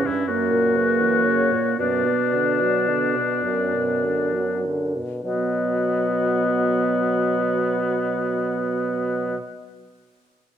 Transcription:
Already playing: C#4
0.04 G2 E4
0.27 F#2 A#3 F#4 A#4
0.51 A#2
0.76 C#3 B4
1.01 E3
1.24 C#3 C#5
1.52 A#2
1.78 F#2 B2 B3 D4 D5
2.06 B2
2.34 D3
2.62 F#3
2.90 D3
3.17 B2
3.44 F#2
3.74 B2
4.04 D3
4.34 F#3
4.66 D3
4.96 B2
5.24 B2 F#3 B3 D#5

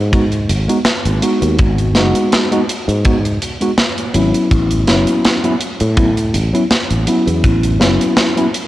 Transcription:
Already playing: G#2
0.12 G#3 B3 D#4 F#4, kick, closed hi-hat
0.32 closed hi-hat
0.49 G#1, closed hi-hat
0.68 G#3 B3 D#4 F#4, closed hi-hat
0.85 snare, closed hi-hat
1.05 G#1, closed hi-hat
1.22 G#3 B3 D#4 F#4, closed hi-hat
1.42 D#2, closed hi-hat
1.59 G#1, kick, closed hi-hat
1.78 closed hi-hat
1.95 F#1 G#3 B3 D#4 F#4, snare, closed hi-hat
2.15 closed hi-hat
2.32 snare, closed hi-hat
2.51 G#3 B3 D#4 F#4, closed hi-hat
2.69 closed hi-hat
2.88 G#2, closed hi-hat
3.04 G#3 B3 D#4 F#4, kick, closed hi-hat
3.25 closed hi-hat
3.42 closed hi-hat
3.61 G#3 B3 D#4 F#4, closed hi-hat
3.78 snare, closed hi-hat
3.98 closed hi-hat
4.14 G#1 F#3 B3 C#4 E4, closed hi-hat
4.34 closed hi-hat
4.51 A1, kick, closed hi-hat
4.71 closed hi-hat
4.87 F#1 F#3 B3 C#4 E4, snare, closed hi-hat
5.07 closed hi-hat
5.24 snare, closed hi-hat
5.43 F#3 B3 C#4 E4, closed hi-hat
5.60 closed hi-hat
5.80 A2, closed hi-hat
5.97 F#3 B3 C#4 E4, kick, closed hi-hat
6.17 closed hi-hat
6.34 A1, closed hi-hat
6.53 F#3 B3 C#4 E4, closed hi-hat
6.71 snare, closed hi-hat
6.91 A1, closed hi-hat
7.07 F#3 B3 C#4 E4, closed hi-hat
7.27 E2, closed hi-hat
7.44 A1, kick, closed hi-hat
7.63 closed hi-hat
7.80 F#1 F#3 B3 C#4 E4, snare, closed hi-hat
8.01 closed hi-hat
8.17 snare, closed hi-hat
8.36 F#3 B3 C#4 E4, closed hi-hat
8.54 closed hi-hat

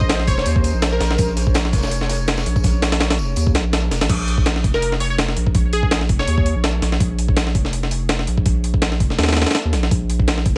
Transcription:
Already playing: A#1 C#4 G#4 A#4 C5 D#5
0.01 kick
0.09 snare, open hi-hat
0.20 snare
0.27 F1 C#5, kick, open hi-hat, tambourine
0.38 snare
0.46 D#2, open hi-hat, tambourine
0.56 kick
0.64 open hi-hat, tambourine
0.74 A#1
0.82 snare, open hi-hat, tambourine
0.92 A#4, closed hi-hat
1.00 A#1, snare, open hi-hat, tambourine
1.11 snare
1.18 A#1 C#5, kick, open hi-hat, tambourine
1.28 snare
1.36 snare, open hi-hat, tambourine
1.47 kick
1.54 snare, open hi-hat, tambourine
1.65 snare
1.73 F1, kick, snare, open hi-hat, tambourine
1.78 snare, tambourine
1.83 snare, tambourine
1.87 snare, tambourine
1.91 open hi-hat, tambourine
2.01 snare, closed hi-hat
2.09 snare, open hi-hat, tambourine
2.20 closed hi-hat
2.28 snare, open hi-hat, tambourine
2.37 snare, tambourine
2.46 A#1, closed hi-hat, open hi-hat
2.56 kick, tambourine
2.64 kick, snare, open hi-hat, tambourine
2.73 closed hi-hat
2.82 snare, open hi-hat, tambourine
2.92 snare, open hi-hat
3.00 snare, open hi-hat
3.10 snare, open hi-hat
3.18 F1, tambourine
3.36 D#2, open hi-hat, tambourine
3.47 kick
3.55 A#1, snare, open hi-hat, tambourine
3.73 snare, open hi-hat, tambourine
3.83 closed hi-hat
3.91 F1, snare, open hi-hat, tambourine
4.01 A#1, snare, open hi-hat
4.09 A#1, kick, open hi-hat, crash
4.28 open hi-hat
4.38 kick
4.46 snare, open hi-hat
4.56 snare
4.64 F1, kick, open hi-hat
4.74 A#4, snare
4.82 open hi-hat
4.92 snare
5.00 C#5, open hi-hat
5.10 C#5
5.19 snare, open hi-hat
5.29 snare
5.37 A#1, open hi-hat
5.47 kick
5.55 kick, open hi-hat
5.73 G#4, open hi-hat
5.83 kick
5.91 snare, open hi-hat
6.01 snare
6.09 F1, kick, open hi-hat
6.19 C#5, snare
6.27 D#2, open hi-hat
6.38 kick
6.46 open hi-hat
6.56 A#1
6.64 snare, open hi-hat
6.82 A#1, snare, open hi-hat
6.92 snare
7.00 A#1, kick, open hi-hat
7.19 open hi-hat
7.29 kick
7.37 snare, open hi-hat
7.47 snare
7.55 F1, kick, open hi-hat
7.65 snare
7.73 open hi-hat
7.83 snare
7.91 open hi-hat
8.09 snare, open hi-hat
8.19 snare
8.27 A#1, open hi-hat
8.38 kick
8.46 kick, open hi-hat
8.64 open hi-hat
8.74 kick
8.82 snare, open hi-hat
8.92 snare
9.00 F1, kick, open hi-hat
9.10 snare
9.18 D#2, snare, open hi-hat
9.23 snare, open hi-hat
9.29 snare, open hi-hat
9.33 snare, open hi-hat
9.37 snare, open hi-hat
9.42 snare, open hi-hat
9.46 snare, open hi-hat
9.51 snare, open hi-hat
9.55 snare, open hi-hat
9.65 D#2
9.73 A#1, snare, open hi-hat
9.83 snare
9.91 A#1, kick, open hi-hat
10.10 open hi-hat
10.19 kick
10.28 snare, open hi-hat
10.38 snare
10.46 F1, kick, open hi-hat

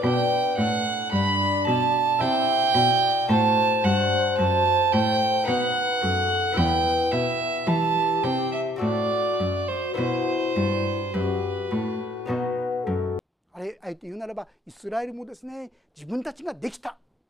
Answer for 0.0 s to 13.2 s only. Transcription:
Already playing: B4
0.04 B2 D4 D5 G5
0.58 A2 F#5
1.12 G2 D5 B5
1.67 B2 A5
2.19 C3 E4 C5 E5 G5
2.75 B2 D5
3.29 A2 F#4 C5 A5
3.84 G2 F#5
4.38 F#2 A5
4.92 A2 G5
5.44 B3 D#4 B4
5.48 B2 F#5
6.01 F#2 A4
6.52 B3 E4 B4
6.57 E2 B4 G5
7.12 B2 E5
7.65 E3 G4 A5
8.23 C3 G5
8.52 E5
8.76 C4 F#4 A4
8.80 A2 D5
9.40 F#2
9.68 C5
9.94 B3 E4 F#4 C5
9.98 B2
10.56 G2
11.13 F#2 G4 B4
11.70 A2 F#4
12.26 B2 B3 D#4 F#4 B4
12.30 B2
12.84 F#2 A4

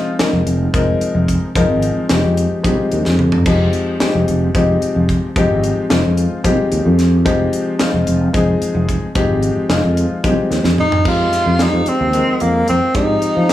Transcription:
Already playing: F3 G#3 C4 D#4 F4
0.19 F3 G#3 C4 D#4 A#4, muted fretless electric bass stroke, snare, closed hi-hat
0.33 F1
0.46 F1, closed hi-hat
0.74 F1 F3 G#3 C4 D#4 A#4, kick, closed hi-hat
1.01 muted fretless electric bass stroke, closed hi-hat
1.15 F1
1.28 kick, closed hi-hat
1.55 F1 F3 G#3 C4 D#4 A#4, kick, closed hi-hat
1.69 G#1
1.82 closed hi-hat
1.97 muted fretless electric bass stroke
2.09 F1 F3 G#3 C4 D#4 G4, snare, closed hi-hat
2.24 F2
2.37 closed hi-hat
2.52 muted fretless electric bass stroke
2.63 C2 F3 G#3 C4 D#4 G4, kick, closed hi-hat
2.79 muted fretless electric bass stroke
2.92 D#2, closed hi-hat
3.05 F2, snare
3.19 mid tom
3.32 floor tom
3.46 F1 F3 G#3 C4 D#4 G4, kick, closed hi-hat, crash
3.73 closed hi-hat
4.00 F3 G#3 C4 D#4 G4, muted fretless electric bass stroke, snare, closed hi-hat
4.15 F1
4.28 F1, closed hi-hat
4.54 F1 F3 G#3 C4 D#4 G4, kick, closed hi-hat
4.82 muted fretless electric bass stroke, closed hi-hat
4.96 F1
5.09 kick, closed hi-hat
5.36 F1 F3 G#3 C4 D#4 G4, kick, closed hi-hat
5.50 G#1
5.64 closed hi-hat
5.77 muted fretless electric bass stroke
5.90 F1 F3 G#3 C4 D#4 F4, snare, closed hi-hat
6.05 F2
6.17 closed hi-hat
6.32 muted fretless electric bass stroke
6.44 C2 F3 G#3 C4 D#4 G4, kick, closed hi-hat
6.59 muted fretless electric bass stroke
6.72 D#2, closed hi-hat
6.85 F2
6.99 snare, closed hi-hat
7.25 F1 F3 G#3 C4 D#4 G4, kick, closed hi-hat
7.53 closed hi-hat
7.79 F3 G#3 C4 D#4 F4, muted fretless electric bass stroke, snare, closed hi-hat
7.94 F1
8.07 F1, closed hi-hat
8.33 F1 F3 G#3 C4 D#4 G#4, kick, closed hi-hat
8.61 muted fretless electric bass stroke, closed hi-hat
8.75 F1
8.89 kick, closed hi-hat
9.15 F1 F3 G#3 C4 D#4 G4, kick, closed hi-hat
9.29 G#1
9.43 closed hi-hat
9.56 muted fretless electric bass stroke
9.69 F1 F3 G#3 C4 D#4 F4, snare, closed hi-hat
9.83 F2
9.97 closed hi-hat
10.10 muted fretless electric bass stroke
10.23 C2 F3 G#3 C4 D#4 G4, kick, closed hi-hat
10.37 muted fretless electric bass stroke
10.51 D#2, snare, closed hi-hat
10.64 F2, snare
10.78 D#4, mid tom
10.92 floor tom
11.05 F2 F3 G#3 C4 D#4 F4 G4, kick, crash
11.33 snare, closed hi-hat
11.46 F2
11.59 F3 G#3 C4 D#4 G4, snare, closed hi-hat
11.73 F2
11.86 C4, muted fretless electric bass stroke, closed hi-hat
12.00 D#2
12.13 F3 G#3 C4 D#4 A#4, closed hi-hat
12.40 F2 A#3, closed hi-hat
12.68 F2 C4, closed hi-hat
12.95 G#2 F3 G#3 C4 D#4 G4, kick, closed hi-hat
13.22 closed hi-hat
13.36 F3

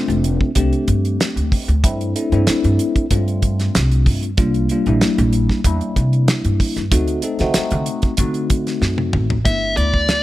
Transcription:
Already playing: A3 C4 D4 F4
0.08 F1, closed hi-hat
0.24 closed hi-hat
0.41 kick
0.55 C2 A3 C4 D4 G4, kick, closed hi-hat
0.73 closed hi-hat
0.88 G2, kick, closed hi-hat
1.05 closed hi-hat
1.20 snare, closed hi-hat
1.36 D2, closed hi-hat
1.52 kick, open hi-hat
1.68 D2, closed hi-hat
1.84 G2 A3 C4 D4 E4, kick, closed hi-hat
2.01 closed hi-hat
2.16 A3 C4 D4 E4, closed hi-hat
2.32 G2 A3 C4 D4 E4, closed hi-hat
2.47 muted upright bass stroke, snare, closed hi-hat
2.64 G2, closed hi-hat
2.79 closed hi-hat
2.96 muted upright bass stroke, kick, closed hi-hat
3.11 G2 A3 C4 D4 F4, kick, closed hi-hat
3.28 closed hi-hat
3.42 kick, closed hi-hat
3.59 snare, closed hi-hat
3.75 C2, snare, closed hi-hat
3.92 closed hi-hat
4.06 G2, kick, open hi-hat
4.23 closed hi-hat
4.37 C2 G3 A#3 D4 F4, kick, closed hi-hat
4.54 closed hi-hat
4.69 G3 A#3 D4 F4, closed hi-hat
4.86 A#1 G3 A#3 D4 E4, closed hi-hat
5.01 snare, closed hi-hat
5.18 A#1, closed hi-hat
5.33 closed hi-hat
5.49 kick, snare
5.64 E2 G3 A#3 D4 E4, kick, closed hi-hat
5.81 closed hi-hat
5.96 C3, kick, closed hi-hat
6.13 closed hi-hat
6.28 snare, closed hi-hat
6.44 G2, closed hi-hat
6.60 kick, open hi-hat
6.76 G2, snare, closed hi-hat
6.91 D2 A3 C4 D#4 F#4, kick, closed hi-hat
7.08 closed hi-hat
7.22 A3 C4 D#4 A4, closed hi-hat
7.39 D3 A3 C4 D#4 F#4, snare, closed hi-hat
7.54 muted upright bass stroke, snare, closed hi-hat
7.71 D3, closed hi-hat
7.86 closed hi-hat
8.02 muted upright bass stroke, kick, closed hi-hat
8.17 D3 A3 C4 D#4 F#4, kick, closed hi-hat
8.34 closed hi-hat
8.50 kick, closed hi-hat
8.67 snare, closed hi-hat
8.81 F#2, snare
8.98 high tom
9.13 A1, mid tom
9.30 floor tom
9.45 G1 A3 B3 D4 E4 E5, kick, closed hi-hat
9.77 D2 A3 B3 D4 E4 D5, closed hi-hat
9.94 kick
10.09 snare, closed hi-hat

